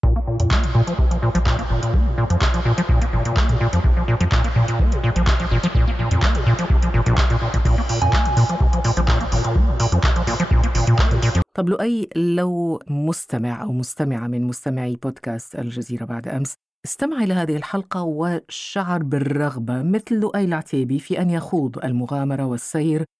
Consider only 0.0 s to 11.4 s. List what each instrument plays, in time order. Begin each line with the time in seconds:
0.03 sub bass A#1, acid bass A#2, kick
0.16 acid bass A#3
0.27 acid bass A#2
0.40 sub bass F2, acid bass A#2, closed hi-hat
0.51 acid bass A#3, kick, clap
0.63 acid bass A#2, closed hi-hat
0.75 acid bass A#2, sub bass A#2
0.87 acid bass F3, closed hi-hat
0.98 acid bass C3, kick
1.11 acid bass F3, closed hi-hat
1.22 acid bass A#2
1.35 sub bass A#1, acid bass F3, closed hi-hat
1.46 acid bass A#2, kick, clap
1.59 acid bass A#3, closed hi-hat
1.70 sub bass G#1, acid bass A#2
1.82 acid bass A#2, closed hi-hat
1.94 acid bass A#3, kick
2.06 acid bass A#2
2.18 acid bass A#2
2.30 sub bass F2, acid bass F3, closed hi-hat
2.41 acid bass C3, kick, clap
2.54 acid bass F3, closed hi-hat
2.65 acid bass A#2, sub bass A#2
2.78 acid bass F3, closed hi-hat
2.89 acid bass A#2, kick
3.02 acid bass A#3, closed hi-hat
3.13 sub bass G#1, acid bass A#2
3.25 acid bass A#2, sub bass A#2, closed hi-hat
3.37 acid bass A#3, kick, clap
3.49 acid bass A#2, sub bass A#2, closed hi-hat
3.61 acid bass A#2
3.73 sub bass F2, acid bass F3, closed hi-hat
3.84 sub bass A#1, acid bass C3, kick
3.97 acid bass F3
4.08 acid bass A#2
4.20 sub bass F2, acid bass F3, closed hi-hat
4.32 acid bass A#2, kick, clap
4.44 acid bass A#3, closed hi-hat
4.56 acid bass A#2, sub bass A#2
4.68 acid bass A#2, closed hi-hat
4.80 acid bass A#3, kick
4.92 acid bass A#2, closed hi-hat
5.04 acid bass A#2
5.16 sub bass A#1, acid bass F3, closed hi-hat
5.27 acid bass C3, kick, clap
5.40 acid bass F3, closed hi-hat
5.51 sub bass G#1, acid bass A#2
5.63 acid bass F3, closed hi-hat
5.75 acid bass A#2, kick
5.87 acid bass A#3
5.99 acid bass A#2
6.11 sub bass F2, acid bass A#2, closed hi-hat
6.22 acid bass A#3, kick, clap
6.35 acid bass A#2, closed hi-hat
6.46 sub bass A#2, acid bass A#2
6.59 acid bass F3, closed hi-hat
6.70 acid bass C3, kick
6.82 acid bass F3, closed hi-hat
6.94 sub bass G#1, acid bass A#2
7.06 acid bass A#1, sub bass A#2, closed hi-hat
7.18 acid bass C3, kick, clap
7.30 acid bass A#2, closed hi-hat
7.42 acid bass A#2
7.54 sub bass A#1, acid bass A#2, kick, closed hi-hat
7.65 sub bass A#1, acid bass A#2, kick, crash
7.78 acid bass A#3
7.89 acid bass A#2, open hi-hat
8.02 sub bass F2, acid bass A#2, synth bell G#5, closed hi-hat
8.13 acid bass A#3, kick, clap
8.26 acid bass A#2, closed hi-hat
8.37 sub bass A#2, acid bass A#2, open hi-hat
8.49 acid bass F3, closed hi-hat
8.61 acid bass C3, kick
8.73 acid bass F3, closed hi-hat
8.84 acid bass A#2, open hi-hat
8.97 sub bass A#1, acid bass F3, closed hi-hat
9.08 acid bass A#2, kick, clap
9.21 acid bass A#3, closed hi-hat
9.32 sub bass G#1, acid bass A#2, open hi-hat
9.44 acid bass A#2, closed hi-hat
9.56 acid bass A#3, kick
9.68 acid bass A#2
9.80 acid bass A#2, open hi-hat
9.92 sub bass F2, acid bass F3, closed hi-hat
10.03 acid bass C3, kick, clap
10.16 acid bass F3, closed hi-hat
10.27 sub bass A#2, acid bass A#2, open hi-hat
10.40 acid bass F3, closed hi-hat
10.51 acid bass A#2, kick
10.64 acid bass A#3, closed hi-hat
10.75 sub bass G#1, acid bass A#2, open hi-hat
10.87 acid bass A#2, sub bass A#2, closed hi-hat
10.99 acid bass A#3, kick, clap
11.11 acid bass A#2, sub bass A#2, closed hi-hat
11.22 acid bass A#2, open hi-hat
11.35 sub bass F2, acid bass F3, closed hi-hat